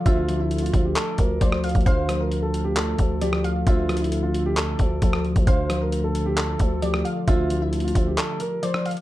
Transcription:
Already playing: D3 F3 A3 F4 A4 D5
0.06 D2 D3 F4 E5, kick, closed hi-hat
0.28 F3, closed hi-hat
0.39 E4
0.51 closed hi-hat
0.58 F4, closed hi-hat
0.66 closed hi-hat
0.73 D2, kick, closed hi-hat
0.85 G4
0.96 A4 D5, clap, closed hi-hat
1.18 D2 A#4, kick, closed hi-hat
1.41 D2 F3 C5 D5, kick, closed hi-hat
1.52 cross-stick
1.64 F5, closed hi-hat, open hi-hat
1.69 closed hi-hat
1.75 D2, kick, closed hi-hat
1.81 closed hi-hat
1.86 D2 D3 A4 C5 F5, kick, closed hi-hat
2.09 F3, cross-stick, closed hi-hat
2.20 A#4
2.32 closed hi-hat
2.43 A4
2.54 closed hi-hat
2.64 G4
2.76 A4 D5, clap, closed hi-hat
2.99 D2, kick, closed hi-hat
3.21 F3 G4 D5, closed hi-hat
3.33 cross-stick
3.44 F5, closed hi-hat
3.67 D2 D3 F4 E5, kick, closed hi-hat
3.89 F3, cross-stick, closed hi-hat
3.97 E4, closed hi-hat
4.04 closed hi-hat
4.12 closed hi-hat
4.23 F4
4.34 closed hi-hat
4.46 G4
4.56 A4 D5, clap, closed hi-hat
4.79 D2, kick, closed hi-hat
5.02 D2 F3 A4, kick, closed hi-hat
5.13 cross-stick
5.25 closed hi-hat
5.36 D2, kick, closed hi-hat
5.47 D2 D3 A3 F4 A4 C5 F5, kick, closed hi-hat
5.70 F3, cross-stick, closed hi-hat
5.81 A#4
5.92 closed hi-hat
6.04 A4
6.15 closed hi-hat
6.26 G4
6.37 A4 D5, clap, closed hi-hat
6.59 D2, kick, closed hi-hat
6.82 F3 G4 D5, closed hi-hat
6.94 cross-stick
7.05 F5, closed hi-hat
7.27 D2 D3 F4 G4 E5, kick, closed hi-hat
7.50 F3, closed hi-hat
7.61 E4
7.73 closed hi-hat
7.80 closed hi-hat
7.84 F4, closed hi-hat
7.95 D2, kick, closed hi-hat
8.07 G4
8.17 A4 D5, clap, closed hi-hat
8.40 A#4, closed hi-hat
8.63 F3 C5 D5, closed hi-hat
8.74 cross-stick
8.86 F5, closed hi-hat, open hi-hat
8.91 closed hi-hat
8.97 closed hi-hat

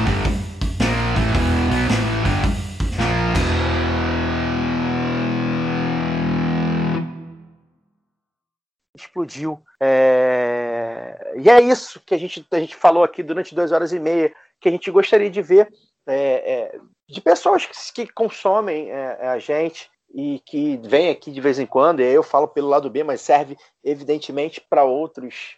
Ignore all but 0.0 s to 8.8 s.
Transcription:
0.06 G1 G2 D3 G3, kick, open hi-hat
0.25 kick, open hi-hat
0.61 kick, open hi-hat
0.80 A#1 A#2 F3 A#3, snare, open hi-hat
1.15 A1 A2 E3 A3, kick, open hi-hat
1.33 E1 E2 B2 E3, kick, open hi-hat
1.69 B1 B2 F#3 B3, open hi-hat
1.88 A1 A2 E3 A3, snare, open hi-hat
2.24 G1 G2 D3 G3, kick, open hi-hat
2.44 kick, open hi-hat
2.80 kick, open hi-hat
2.91 snare
2.98 A#1 A#2 F3 A#3, snare
3.33 E1 E2 B2, kick, crash
3.38 E3

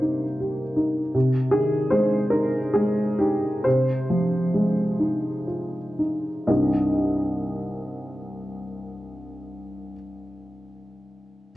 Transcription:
Already playing: C3 G3 A#3 C5
0.02 D#4
0.41 G4
0.77 D#4
1.15 C3
1.51 D#3 G#4
1.90 G#3 C5
2.30 D#4 A#4
2.73 G#3 G#4
3.19 D#4 G4
3.64 C3 C5
4.10 F3
4.54 G#3
5.00 D#4
5.47 F4
5.99 D#4
6.47 C2 G2 G3 A#3 C4 D#4 D#5

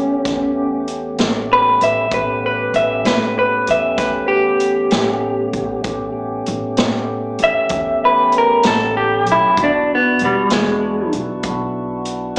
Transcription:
Already playing: E2 A3 B3 C#4 G4
0.25 E2, kick, snare, closed hi-hat
0.88 closed hi-hat
1.18 A1, snare, closed hi-hat
1.53 B4
1.81 A1 E5, closed hi-hat
2.11 A1 A3 B3 C#4 G4 B4, kick, closed hi-hat
2.46 B4
2.74 A1 E5, closed hi-hat
3.05 A2 B4, snare, closed hi-hat
3.39 B4
3.67 E2 E5, closed hi-hat
3.98 E2 B4, kick, snare, closed hi-hat
4.28 G4
4.60 closed hi-hat
4.91 A1, snare, closed hi-hat
5.53 A1, kick, closed hi-hat
5.84 A1 A3 B3 C#4 G4, kick, closed hi-hat
6.46 A1, closed hi-hat
6.77 A2, snare, closed hi-hat
7.39 E2, closed hi-hat
7.44 E5
7.69 E2, kick, closed hi-hat
8.05 B4
8.32 closed hi-hat
8.38 A#4
8.63 A1 A4, snare, closed hi-hat
8.97 G4
9.26 B1, closed hi-hat
9.32 E4
9.56 E1 B3 D4 E4 F#4, kick, closed hi-hat
9.64 D4
9.95 B3
10.19 E1, closed hi-hat
10.25 G3
10.50 E2 G#3, snare, closed hi-hat
11.13 B1, closed hi-hat
11.43 B1, kick, closed hi-hat
12.05 closed hi-hat

